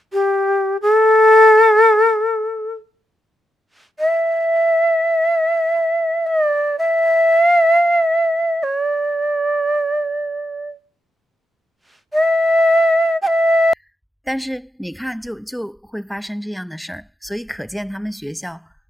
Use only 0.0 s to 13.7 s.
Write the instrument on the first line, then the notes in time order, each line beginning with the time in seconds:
shakuhachi
0.13 G4
0.82 A4
3.99 E5
6.27 D#5
6.46 D5
6.79 E5
7.43 F5
7.60 E5
7.79 F5
7.96 E5
8.63 C#5
8.80 D5
12.13 E5
13.22 G5
13.27 E5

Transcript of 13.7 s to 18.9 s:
但是你看，就就会发生这样的事儿，所以可见他们学校